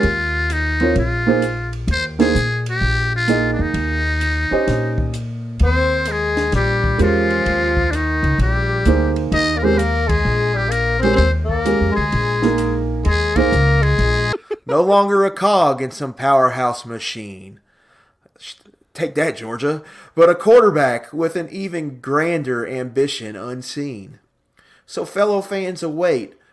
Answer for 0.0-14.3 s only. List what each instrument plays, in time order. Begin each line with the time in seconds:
Already playing: muted trumpet F4
0.03 upright bass D#2, ride
0.50 muted trumpet D#4, hi-hat pedal, ride
0.80 grand piano C4 F4 A#4 C#5, ride
0.95 upright bass A#1, muted trumpet F4, ride
1.27 grand piano A#3 D#4 G#4 C5
1.42 hi-hat pedal, ride
1.73 ride
1.87 upright bass D#2, muted trumpet C5, ride
2.19 grand piano A#3 D#4 G#4 C5, muted trumpet G#4, snare, ride
2.35 upright bass A#2, hi-hat pedal
2.66 muted trumpet G4, ride
2.81 upright bass A#1
3.16 muted trumpet F4
3.28 grand piano A#3 D#4 G#4 D#5, hi-hat pedal, ride
3.53 muted trumpet D4
3.59 upright bass E2, muted trumpet D#4
3.74 upright bass D#2, ride
4.21 hi-hat pedal, ride
4.51 grand piano C#4 G4 C5 D#5, muted upright bass stroke
4.67 upright bass A#2, snare, ride
4.98 kick
5.14 hi-hat pedal, ride
5.59 upright bass D#2, tenor saxophone C4, ride
5.65 muted trumpet C5
6.05 tenor saxophone G#3, hi-hat pedal, ride
6.12 muted trumpet G#4
6.37 snare, ride
6.52 upright bass A#1, tenor saxophone G3, muted trumpet G4, snare, ride
6.84 kick
6.98 upright bass E2, tenor saxophone F3, grand piano G#3 C#4 G4 A#4, hi-hat pedal, ride
7.03 muted trumpet F4
7.30 ride
7.46 upright bass D#2, ride
7.77 kick
7.91 tenor saxophone D3, muted trumpet D4, hi-hat pedal, ride
7.95 tenor saxophone D#3, muted trumpet D#4
8.23 upright bass C#2, ride
8.38 upright bass A#1, tenor saxophone G3, muted trumpet G4, ride
8.85 upright bass D2, grand piano A#3 D#4 G#4 C5, hi-hat pedal, ride
9.16 ride
9.32 upright bass D#2, tenor saxophone D#4, muted trumpet D#5, ride
9.56 tenor saxophone A#3, muted trumpet A#4
9.63 grand piano G#3 C#4 G4 A#4, tenor saxophone C4, muted trumpet C5
9.77 tenor saxophone A#3, muted trumpet A#4, hi-hat pedal, ride
10.07 tenor saxophone G#3, muted trumpet G#4, kick, ride
10.25 upright bass A#1
10.54 tenor saxophone G3, muted trumpet G4
10.68 tenor saxophone A#3, muted trumpet A#4, hi-hat pedal, ride
10.99 tenor saxophone C4, muted trumpet C5
11.03 grand piano G#3 C#4 G4 A#4, ride
11.13 tenor saxophone C4, muted trumpet C5
11.18 upright bass D#2, ride
11.45 tenor saxophone A#3
11.49 muted trumpet A#4, kick
11.65 grand piano G#3 C#4 G4 A#4, hi-hat pedal, ride
11.81 upright bass F2
11.92 tenor saxophone G#3, muted trumpet G#4
11.97 upright bass D2
12.12 upright bass A#1, ride
12.42 grand piano A#3 D#4 G#4 A#4, snare
12.58 hi-hat pedal, ride
13.04 upright bass D#2, tenor saxophone G#3, muted trumpet G#4, ride
13.36 grand piano A#3 D#4 G#4 C5, tenor saxophone A#3, muted trumpet A#4, kick, ride
13.52 upright bass C#2, hi-hat pedal
13.82 tenor saxophone G#3, muted trumpet G#4, ride
13.98 upright bass A#1, ride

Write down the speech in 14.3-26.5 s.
no longer a cog in some powerhouse machine. Take that, Georgia. But a quarterback with an even grander ambition unseen. So, fellow fans await